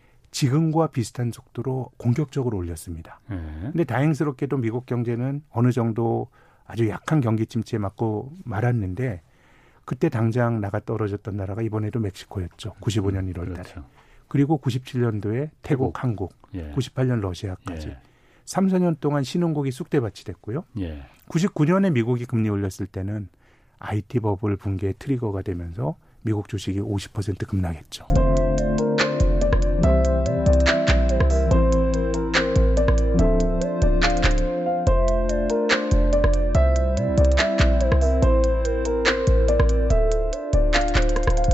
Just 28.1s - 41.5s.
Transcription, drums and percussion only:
28.16 closed hi-hat medium
28.37 closed hi-hat medium
28.58 closed hi-hat medium
28.78 closed hi-hat medium
28.99 clap loud
28.99 closed hi-hat medium
29.20 closed hi-hat medium
29.41 closed hi-hat medium
29.53 cross-stick loud
29.62 closed hi-hat medium
29.83 closed hi-hat medium
30.05 closed hi-hat medium
30.26 closed hi-hat medium
30.46 closed hi-hat medium
30.53 closed hi-hat medium
30.60 closed hi-hat medium
30.67 clap loud
30.67 closed hi-hat medium
30.88 clap medium
30.88 closed hi-hat medium
31.09 closed hi-hat medium
31.20 cross-stick loud
31.30 open hi-hat medium
31.51 closed hi-hat medium
31.72 closed hi-hat medium
31.94 closed hi-hat medium
32.14 closed hi-hat medium
32.35 clap loud
32.35 closed hi-hat medium
32.56 closed hi-hat medium
32.77 closed hi-hat medium
32.88 cross-stick loud
32.98 closed hi-hat medium
33.19 closed hi-hat medium
33.40 closed hi-hat medium
33.62 closed hi-hat medium
33.82 closed hi-hat medium
34.03 clap loud
34.03 closed hi-hat medium
34.10 closed hi-hat medium
34.17 closed hi-hat medium
34.24 clap medium
34.24 closed hi-hat medium
34.31 closed hi-hat medium
34.38 closed hi-hat medium
34.87 closed hi-hat medium
35.08 closed hi-hat medium
35.29 closed hi-hat medium
35.50 closed hi-hat medium
35.71 clap loud
35.71 closed hi-hat medium
35.91 closed hi-hat medium
36.13 closed hi-hat medium
36.24 cross-stick loud
36.34 closed hi-hat medium
36.55 closed hi-hat medium
36.76 closed hi-hat medium
36.97 closed hi-hat medium
37.18 closed hi-hat medium
37.25 closed hi-hat medium
37.32 closed hi-hat medium
37.39 clap loud
37.39 closed hi-hat medium
37.59 clap medium
37.59 closed hi-hat medium
37.81 closed hi-hat medium
37.92 cross-stick loud
38.01 open hi-hat medium
38.23 closed hi-hat medium
38.44 closed hi-hat medium
38.65 closed hi-hat medium
38.85 closed hi-hat medium
39.06 clap loud
39.06 closed hi-hat medium
39.27 closed hi-hat medium
39.48 closed hi-hat medium
39.60 cross-stick loud
39.69 closed hi-hat medium
39.90 closed hi-hat medium
40.12 closed hi-hat medium
40.33 closed hi-hat medium
40.53 closed hi-hat medium
40.74 clap loud
40.74 closed hi-hat medium
40.81 closed hi-hat medium
40.88 closed hi-hat medium
40.95 clap medium
40.95 closed hi-hat medium
41.02 closed hi-hat medium
41.09 closed hi-hat medium
41.16 cross-stick medium
41.16 closed hi-hat soft
41.23 closed hi-hat soft
41.27 cross-stick loud
41.27 closed hi-hat medium
41.37 closed hi-hat medium
41.37 open hi-hat medium
41.44 closed hi-hat medium

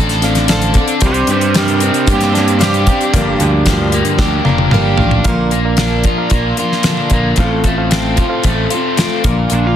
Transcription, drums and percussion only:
0.09 snare soft
0.09 closed hi-hat soft
0.22 snare soft
0.22 closed hi-hat medium
0.35 snare soft
0.35 closed hi-hat medium
0.48 snare loud
0.48 closed hi-hat loud
0.62 closed hi-hat medium
0.74 kick medium
0.74 closed hi-hat medium
0.88 closed hi-hat soft
1.01 kick loud
1.01 closed hi-hat loud
1.14 closed hi-hat medium
1.27 closed hi-hat medium
1.41 closed hi-hat soft
1.54 snare loud
1.54 closed hi-hat loud
1.68 closed hi-hat soft
1.80 closed hi-hat medium
1.94 closed hi-hat soft
2.07 kick loud
2.07 closed hi-hat loud
2.21 snare soft
2.21 closed hi-hat soft
2.35 snare soft
2.35 closed hi-hat medium
2.48 closed hi-hat medium
2.61 snare loud
2.61 closed hi-hat loud
2.74 closed hi-hat soft
2.87 kick medium
2.87 closed hi-hat medium
3.01 closed hi-hat soft
3.14 kick loud
3.14 closed hi-hat loud
3.40 closed hi-hat medium
3.66 kick medium
3.66 snare loud
3.66 closed hi-hat medium
3.92 closed hi-hat medium
4.05 closed hi-hat soft
4.18 kick loud
4.18 snare medium
4.45 high tom medium
4.58 high tom medium
4.71 mid tom loud
4.98 floor tom medium
5.11 floor tom medium
5.24 kick loud
5.24 closed hi-hat medium
5.51 closed hi-hat medium
5.77 snare loud
5.77 closed hi-hat medium
6.04 kick medium
6.04 closed hi-hat medium
6.30 kick loud
6.30 closed hi-hat medium
6.57 closed hi-hat medium
6.72 snare soft
6.83 snare loud
6.83 closed hi-hat medium
7.10 kick medium
7.10 closed hi-hat medium
7.36 kick loud
7.36 closed hi-hat medium
7.64 kick medium
7.64 closed hi-hat medium
7.91 snare loud
7.91 closed hi-hat medium
8.17 kick medium
8.17 closed hi-hat medium
8.44 kick loud
8.44 closed hi-hat medium
8.70 closed hi-hat medium
8.97 snare loud
8.97 closed hi-hat loud
9.24 kick medium
9.24 closed hi-hat medium
9.50 closed hi-hat medium

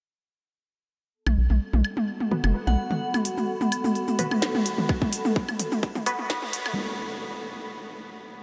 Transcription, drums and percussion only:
1.27 high tom medium
1.27 high woodblock medium
1.50 high tom soft
1.73 high tom medium
1.84 high woodblock medium
1.97 high tom medium
2.20 high tom soft
2.31 mid tom medium
2.44 high tom medium
2.44 high woodblock medium
2.67 high tom medium
2.91 mid tom medium
2.91 high tom soft
3.14 high tom medium
3.14 cabasa soft
3.14 high woodblock medium
3.25 open hi-hat medium
3.38 high tom soft
3.38 cabasa soft
3.61 high tom medium
3.61 cabasa soft
3.72 open hi-hat medium
3.72 high woodblock medium
3.84 high tom medium
3.84 cabasa soft
3.95 open hi-hat soft
4.08 high tom soft
4.08 cabasa soft
4.19 open hi-hat medium
4.19 mid tom loud
4.31 high tom medium
4.31 high woodblock medium
4.42 snare loud
4.55 high tom medium
4.66 open hi-hat loud
4.78 mid tom medium
4.78 high tom soft
4.89 kick loud
4.89 high woodblock medium
5.02 kick medium
5.02 high tom medium
5.13 open hi-hat loud
5.25 high tom medium
5.25 cabasa soft
5.36 kick loud
5.49 high tom soft
5.49 cabasa soft
5.49 high woodblock medium
5.59 open hi-hat medium
5.59 mid tom medium
5.72 high tom medium
5.72 cabasa soft
5.83 kick loud
5.83 open hi-hat soft
5.95 mid tom loud
5.95 high tom medium
5.95 cabasa soft
6.06 open hi-hat loud
6.06 high woodblock medium
6.19 high tom soft
6.30 kick loud
6.30 snare loud
6.30 cabasa soft
6.42 high tom medium
6.53 open hi-hat loud
6.53 cabasa soft
6.66 high tom medium
6.66 high woodblock medium

